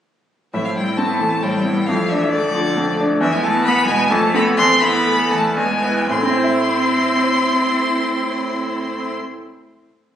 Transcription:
0.54 grand piano A2, cello E3, viola C4, violin E5
0.65 cello F3, violin F5
0.76 cello G3, grand piano E4, violin G5
0.97 cello A3, viola B3, grand piano C4, violin A5
1.20 grand piano E3, viola A3
1.42 grand piano A2, cello G3, viola C4, violin G5
1.66 viola B3, grand piano E4
1.86 grand piano F2, viola A3, violin F5
1.90 cello F3
2.09 cello E3, grand piano D4, violin E5
2.31 cello D3, grand piano A3, violin D5
2.55 grand piano F3
2.77 grand piano F2, viola A3
2.99 grand piano D4
3.21 grand piano E2, cello E3, viola B3, violin E5
3.33 cello G#3, violin G#5
3.43 cello A3, grand piano E4, violin A5
3.64 grand piano B3, cello B3, violin B5
3.87 grand piano B2, cello G#3, violin G#5
4.10 grand piano F2, cello A3, viola A3, violin A5
4.34 cello B3, grand piano C4 A4, violin B5
4.57 grand piano E2, cello C4, violin C6
4.80 cello B3, grand piano E4, violin B5
5.06 grand piano A3, viola A3
5.31 grand piano E3, cello A3, violin A5
5.56 grand piano E2, cello G#3, viola B3, violin G#5
5.83 grand piano E4 B4
6.09 grand piano A2, cello C4, viola E4, violin C6
6.16 grand piano A3
6.23 grand piano C4
6.30 grand piano E4
6.37 grand piano C5
6.44 grand piano E5

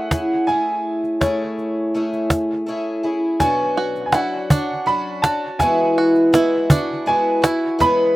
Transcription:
Already playing: twelve-string acoustic guitar A3 C#4 E4, upright piano F#5
0.11 twelve-string acoustic guitar C#4 E4 G#4, cajon bass, cajon slap
0.47 twelve-string acoustic guitar A3 C#4 E4 G#4, upright piano G#5
1.04 cajon slap
1.21 twelve-string acoustic guitar A3 C#4 E4 G#4, upright piano C#5, cajon bass, cajon slap
1.58 cajon slap
1.94 twelve-string acoustic guitar A3 C#4 E4 G#4
2.13 cajon slap
2.30 cajon bass, cajon slap
2.66 twelve-string acoustic guitar A3 C#4 E4 G#4
3.03 twelve-string acoustic guitar C#4 E4 G#4
3.40 twelve-string acoustic guitar B2 F#3 C#4 D4 F#4, upright piano G#5, cajon bass, cajon slap
3.77 five-string banjo F#4
3.95 cajon slap
4.06 upright piano G#5
4.12 twelve-string acoustic guitar F#3 C#4 D4 F#4, five-string banjo E4, upright piano F#5, cajon slap
4.50 twelve-string acoustic guitar C#4 D4 F#4, five-string banjo D4, cajon bass
4.86 twelve-string acoustic guitar F#3 C#4 D4 F#4, upright piano B5
5.22 twelve-string acoustic guitar C#4 F#4, five-string banjo F#4, upright piano A5, cajon slap
5.26 twelve-string acoustic guitar D4
5.59 twelve-string acoustic guitar E3 G#3 B3 E4 F#4, upright piano G#5, cajon bass, cajon slap
5.98 five-string banjo F#4
6.15 cajon slap
6.33 twelve-string acoustic guitar G#3 B3 E4 F#4, five-string banjo E4, cajon slap
6.70 twelve-string acoustic guitar B3 E4 F#4, five-string banjo D4, cajon bass
7.06 twelve-string acoustic guitar G#3 B3 E4 F#4, upright piano G#5
7.42 twelve-string acoustic guitar B3 E4 F#4, five-string banjo E4, cajon slap
7.79 twelve-string acoustic guitar E3 G#3 B3 C#4 G#4, upright piano B5, cajon bass, cajon slap

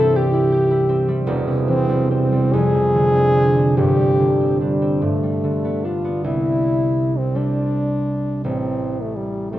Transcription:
Already playing: harp C2 G2 E3 G3 C4 G4, french horn A4
0.00 harp E4
0.16 harp G4, french horn G4
0.33 harp E4
0.52 harp G4
0.70 harp E4
0.89 harp C4
1.08 harp G3
1.27 harp E1 E2
1.48 harp C3
1.68 harp E3, french horn C4
1.89 harp G3
2.10 harp C4, french horn C4
2.32 harp G3
2.53 harp F2, french horn G#4
2.74 harp C3
2.94 harp D3
3.16 harp C4
3.35 harp D4
3.57 harp C4
3.77 harp G1 G2, french horn G4
3.99 harp G3
4.19 harp D3
4.41 harp C4
4.61 french horn G3, harp D4
4.82 harp C4
5.02 harp G2, french horn A3
5.23 harp G3
5.44 harp D3
5.64 harp B3
5.85 harp D4, french horn F4
6.04 harp B3
6.24 harp C2, french horn E4
7.18 french horn C4
7.35 harp G3 C4, french horn D4
8.44 harp A1, french horn C4
9.01 french horn A3
9.16 french horn G3
9.51 harp G3 C4, french horn A3

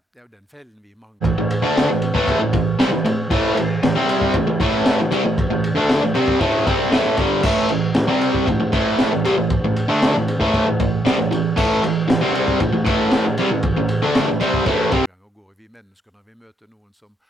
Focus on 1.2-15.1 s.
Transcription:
Already playing: overdriven electric guitar A2 E3
1.24 kick, ride
1.38 overdriven electric guitar A2 E3
1.50 ride
1.62 overdriven electric guitar D3 A3 D4
1.77 snare, ride
1.89 overdriven electric guitar A2 E3
2.02 ride
2.14 overdriven electric guitar A2 E3 A3, kick
2.28 kick, ride
2.40 overdriven electric guitar A2 E3
2.53 overdriven electric guitar A2 E3, kick, ride
2.79 overdriven electric guitar C3 G3, snare, ride
2.92 overdriven electric guitar A2 E3
3.05 overdriven electric guitar A2 E3, ride
3.30 overdriven electric guitar A2 E3 A3, kick, crash
3.56 overdriven electric guitar A2 E3, ride
3.83 overdriven electric guitar A2 E3, snare, ride
3.95 overdriven electric guitar C3 G3 C4
4.09 ride
4.21 kick
4.34 overdriven electric guitar A2 E3, kick, ride
4.47 overdriven electric guitar A2 E3
4.60 overdriven electric guitar A2 E3 A3, kick, ride
4.86 snare, ride
5.00 overdriven electric guitar A2 E3
5.11 overdriven electric guitar C3 G3, ride
5.25 overdriven electric guitar A2 E3
5.38 kick, ride
5.50 overdriven electric guitar A2 E3
5.64 ride
5.75 overdriven electric guitar D3 A3 D4
5.89 snare, ride
6.02 overdriven electric guitar A2 E3
6.14 overdriven electric guitar C3 G3 C4, ride
6.28 kick
6.40 overdriven electric guitar A2 E3 A3, kick, ride
6.66 overdriven electric guitar C3 G3 C4, kick, ride
6.91 overdriven electric guitar A2 E3 A3, snare, ride
7.17 overdriven electric guitar G2 D3 G3, kick, ride
7.43 overdriven electric guitar A2 E3 A3, kick, crash
7.69 overdriven electric guitar A2 E3, ride
7.94 overdriven electric guitar A2 E3, snare, ride
8.07 overdriven electric guitar C3 G3 C4
8.21 ride
8.34 kick
8.47 overdriven electric guitar A2 E3, kick, ride
8.60 overdriven electric guitar A2 E3
8.72 overdriven electric guitar A2 E3 A3, kick, ride
8.98 snare, ride
9.12 overdriven electric guitar A2 E3
9.25 overdriven electric guitar C3 G3, ride
9.38 overdriven electric guitar A2 E3
9.50 kick, ride
9.65 overdriven electric guitar A2 E3
9.76 ride
9.88 overdriven electric guitar D3 A3 D4
10.02 snare, ride
10.15 overdriven electric guitar A2 E3
10.28 ride
10.40 overdriven electric guitar A2 E3 A3, kick
10.54 kick, ride
10.66 overdriven electric guitar A2 E3
10.80 overdriven electric guitar A2 E3, kick, ride
11.05 overdriven electric guitar C3 G3, snare, ride
11.19 overdriven electric guitar A2 E3
11.31 overdriven electric guitar A2 E3, ride
11.57 overdriven electric guitar A2 E3 A3, kick, crash
11.83 overdriven electric guitar A2 E3, ride
12.08 overdriven electric guitar A2 E3, snare, ride
12.21 overdriven electric guitar C3 G3 C4
12.35 ride
12.48 kick
12.60 overdriven electric guitar A2 E3, kick, ride
12.73 overdriven electric guitar A2 E3
12.85 overdriven electric guitar A2 E3 A3, kick, ride
13.11 snare, ride
13.24 overdriven electric guitar A2 E3
13.38 overdriven electric guitar C3 G3, ride
13.51 overdriven electric guitar A2 E3
13.63 kick, ride
13.77 overdriven electric guitar A2 E3
13.89 ride
14.02 overdriven electric guitar D3 A3 D4
14.15 snare, ride
14.28 overdriven electric guitar A2 E3
14.40 overdriven electric guitar C3 G3 C4, ride
14.54 kick
14.65 overdriven electric guitar A2 E3 A3, kick, ride
14.92 overdriven electric guitar C3 G3 C4, kick, ride

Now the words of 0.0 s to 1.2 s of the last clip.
det, er jo den fellen vi mange